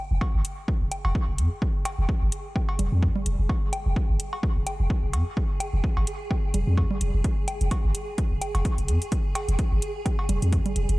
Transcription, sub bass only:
0.11 F1
0.34 G#1
0.81 F1
1.05 F1
1.28 F1
1.38 F2
1.99 F1
2.22 G#1
2.79 F1
2.92 F2
3.26 F1
3.39 F1
3.86 F1
4.09 G#1
4.56 F1
4.80 F1
5.03 F1
5.13 F2
5.73 F1
5.97 G#1
6.54 F1
6.67 F2
7.01 F1
7.14 F1
7.61 F1
7.84 G#1
8.31 F1
8.55 F1
8.78 F1
8.88 F2
9.49 F1
9.72 G#1
10.29 F1
10.42 F2
10.76 F1
10.89 F1

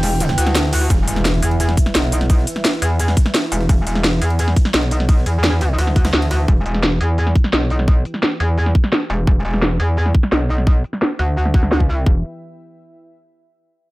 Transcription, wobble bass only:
Already playing: E1
0.38 D2
0.90 E1
1.08 E1
1.42 E2
1.95 B1
2.82 E2
3.52 E1
3.87 E1
4.22 E2
4.74 B1
5.26 E2
5.79 D2
6.13 D2
6.48 E1
6.66 E1
7.01 E2
7.53 B1
8.40 E2
9.10 E1
9.27 E1
9.45 E1
9.80 E2
10.32 B1
11.19 D2
11.80 C#2
12.06 E1

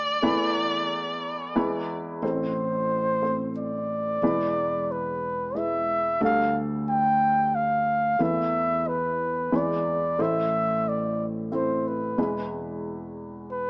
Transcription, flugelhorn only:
2.25 C5
3.58 D5
4.92 B4
5.57 E5
6.25 F5
6.89 G5
7.55 F5
8.23 E5
8.88 B4
9.56 D5
10.22 E5
10.89 D5
11.55 C5
11.88 B4
13.52 B4

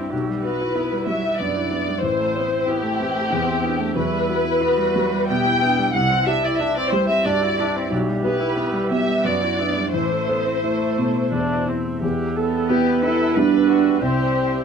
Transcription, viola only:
Already playing: C4
0.12 F#3
0.29 G3
0.44 B3
0.61 E4
0.76 B3
0.92 G3
1.07 F#3
1.24 G3
1.39 B3
1.56 E4
1.72 B3
1.88 G3
2.04 E3
2.19 A3
2.36 B3
2.52 C4
2.68 B3
2.83 A3
3.00 E3
3.15 A3
3.32 B3
3.47 C4
3.63 B3
3.79 A3
3.96 F#3
4.12 G3
4.28 B3
4.45 E4
4.61 B3
4.77 G3
4.95 F#3
5.12 G3
5.29 B3
5.46 E4
5.62 B3
5.78 G3
5.94 G3
6.11 C4
6.27 D4
6.44 E4
6.60 D4
6.77 C4
6.93 G3
7.10 C4
7.26 D4
7.43 E4
7.60 D4
7.76 C4
7.92 F#3
8.09 G3
8.25 B3
8.40 E4
8.56 B3
8.73 G3
8.90 F#3
9.07 G3
9.24 B3
9.41 E4
9.60 B3
9.77 G3
9.93 E3
10.12 A3
10.29 B3
10.46 C4
10.64 A3
11.33 D4
11.68 C4
12.03 G4
12.37 A4
12.69 B4
13.36 B4
14.01 C5

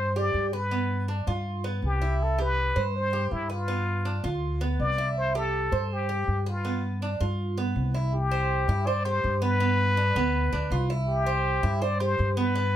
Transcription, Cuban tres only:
Already playing: C5
0.16 G4
0.53 B4
0.71 B3
1.08 D4
1.27 F4
1.64 B3
2.02 E4
2.38 G4
2.76 C5
3.13 G4
3.50 B4
3.68 B3
4.05 D4
4.24 F4
4.61 B3
4.98 E4
5.35 G4
5.72 C5
6.09 G4
6.46 B4
6.65 B3
7.02 D4
7.21 F4
7.58 B3
7.94 E4
8.31 C5
8.69 E4
8.87 C5
9.05 G4
9.42 B3
9.60 B3
9.97 D4
10.16 B3
10.53 D4
10.72 F4
10.90 E4
11.26 C5
11.63 E4
11.82 C5
12.00 G4
12.37 B3
12.55 B3

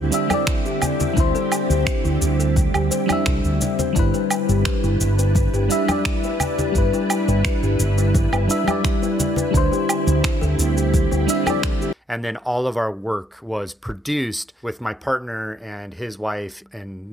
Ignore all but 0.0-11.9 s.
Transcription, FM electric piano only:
Already playing: G3 D4 E4 C5
0.11 G3 D4 E4 E5
0.27 G3 D4
0.32 E4 D5
1.14 G3 D4
1.18 E4 C5
3.06 G3 D4
3.10 E4 E5
3.93 G3 D4
3.97 E4 B4
5.68 G3 D4 E4 E5
5.85 G3 D4
5.90 E4 D5
6.72 G3 D4
6.76 E4 B4
8.48 G3 D4 E4 E5
8.64 G3 D4
8.68 E4 D5
9.51 G3 D4
9.55 E4 C5
11.27 G3 D4 E4 E5
11.44 G3 D4
11.48 E4 D5

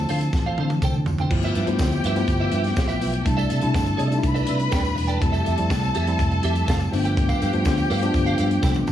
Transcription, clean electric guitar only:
0.09 A4 C5 F5
0.22 muted clean electric guitar stroke
0.34 muted clean electric guitar stroke
0.46 A4 C5 F5
0.59 A4 C5 F5
0.72 muted clean electric guitar stroke
0.83 A4 C5 G5
0.96 muted clean electric guitar stroke
1.08 muted clean electric guitar stroke
1.20 A4 C5 G5
1.32 muted clean electric guitar stroke
1.44 F4 B4 E5
1.55 F4 B4 E5
1.68 muted clean electric guitar stroke
1.92 muted clean electric guitar stroke
2.05 F4 B4 E5
2.17 muted clean electric guitar stroke
2.29 muted clean electric guitar stroke
2.40 F4 B4 E5
2.52 F4 B4 E5
2.64 muted clean electric guitar stroke
2.77 muted clean electric guitar stroke
2.88 F4 B4 E5
3.00 F4 B4 E5
3.13 muted clean electric guitar stroke
3.26 muted clean electric guitar stroke
3.37 A4 D5 E5
3.49 A4 D5 E5
3.62 muted clean electric guitar stroke
3.85 muted clean electric guitar stroke
3.97 A4 D5 E5
4.10 muted clean electric guitar stroke
4.22 muted clean electric guitar stroke
4.34 A4 D5 E5
4.46 A4 D5 E5
4.59 muted clean electric guitar stroke
4.71 A4 D5 G5
4.83 muted clean electric guitar stroke
4.95 muted clean electric guitar stroke
5.07 A4 D5 G5
5.20 muted clean electric guitar stroke
5.32 G4 A4 E5
5.44 G4 A4 E5
5.57 muted clean electric guitar stroke
5.82 muted clean electric guitar stroke
5.95 G4 A4 E5
6.07 muted clean electric guitar stroke
6.19 muted clean electric guitar stroke
6.31 muted clean electric guitar stroke
6.44 G4 A4 E5
6.55 G4 A4 E5
6.68 G4 A4 F5
6.80 muted clean electric guitar stroke
6.93 muted clean electric guitar stroke
7.04 A4 B4 G5
7.16 muted clean electric guitar stroke
7.29 A4 B4 F5
7.41 A4 B4 F5
7.53 muted clean electric guitar stroke
7.78 muted clean electric guitar stroke
7.90 A4 B4 F5
8.02 muted clean electric guitar stroke
8.15 muted clean electric guitar stroke
8.26 A4 B4 F5
8.38 A4 B4 F5
8.51 muted clean electric guitar stroke
8.62 A4 B4 G5
8.74 muted clean electric guitar stroke
8.87 muted clean electric guitar stroke

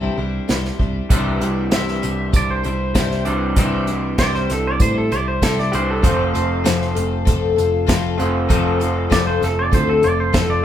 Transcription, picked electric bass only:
0.18 C2
0.50 C2
0.80 C2
1.10 C2
1.41 C2
1.72 C2
2.04 C2
2.33 C2
2.65 C2
2.95 C2
3.27 C2
3.57 C2
4.18 C2
4.50 C2
4.80 A2
5.12 C2
5.42 C2
5.74 C2
6.03 F1
6.35 F1
6.66 F1
6.96 F1
7.27 F1
7.58 F1
7.88 F1
8.19 F1
8.50 F1
9.11 F1
9.42 F1
9.73 D2
10.03 F1
10.34 F1

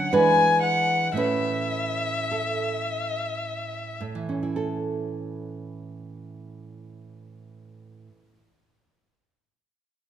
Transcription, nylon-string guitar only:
Already playing: C#5
0.13 E3 G#3 D4 B4
1.13 A2 A3 C#4
1.17 B4
2.31 A4
4.01 A2
4.15 E3
4.29 C#4
4.43 E4
4.56 A4

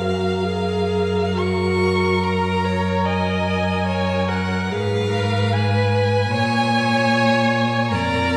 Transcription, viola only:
0.01 F#4
0.44 G#4
1.37 F#4
2.25 A#4
2.65 C#5
3.06 D#5
3.87 C#5
4.29 A#4
4.71 G#4
5.09 A#4
5.52 B4
6.31 C#5
7.92 A#4

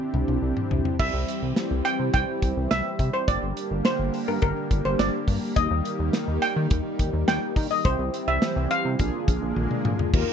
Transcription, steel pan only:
0.99 E5
1.85 G5
2.14 G5
2.71 E5
3.14 C5
3.28 D5
3.85 C5
4.28 A#4
4.42 A#4
4.85 C5
4.99 D5
5.56 D#5
6.42 G5
7.28 G5
7.71 D#5
7.85 C5
8.28 E5
8.71 F5

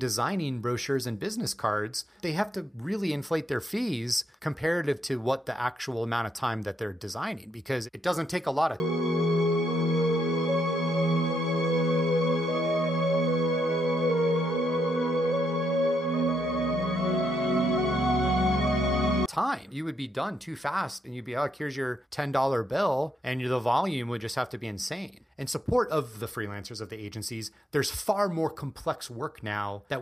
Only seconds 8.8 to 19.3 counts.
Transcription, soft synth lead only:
8.88 G#4
9.68 A#4
10.27 B4
10.48 C#5
11.29 B4
12.48 D#5
12.88 C#5
13.27 B4
14.09 A#4
14.50 B4
15.32 C#5
16.14 D#5
16.21 C#5
16.28 D#5
16.96 E5
17.78 F#5
18.59 D#5

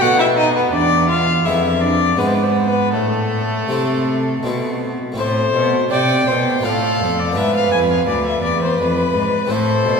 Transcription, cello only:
0.01 B2
0.73 E2
1.45 F2
2.18 G#2
2.93 A2
3.68 C3
4.43 B2
5.17 A2
5.54 B2
5.92 C3
6.28 B2
6.64 A2
7.00 F2
7.36 G#2
7.72 F2
8.07 D2
8.42 E2
8.78 F2
9.13 G#2
9.49 A2
9.85 B2

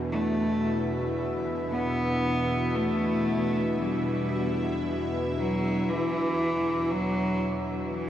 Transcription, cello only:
0.11 A3
1.72 B3
2.75 A3
3.80 G3
5.38 F#3
5.89 E3
6.91 F#3
7.95 E3

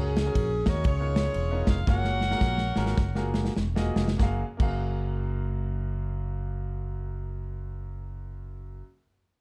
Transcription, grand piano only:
Already playing: C#3 F#4 A#4 C#5
0.25 F#4 A#4 C#5
0.66 F#4 A#4 D#5
0.84 C#3
1.00 B3 D#4 F4 A#4 C#5
1.51 B3 D#4 F4 A#4 C#5
1.87 A#3 F4 F#4 G#4 C#5
2.30 A#3 F4 F#4 G#4 A#4
2.76 A#3 F4 F#4 G#4 A#4
3.15 A#3 F4 F#4 G#4 A#4
3.75 A#3 F4 F#4 G#4 D#5
4.17 F#2 A#3 F#4 G#4
4.23 F5
4.57 F#2 A#3 F#4 G#4
4.63 F5

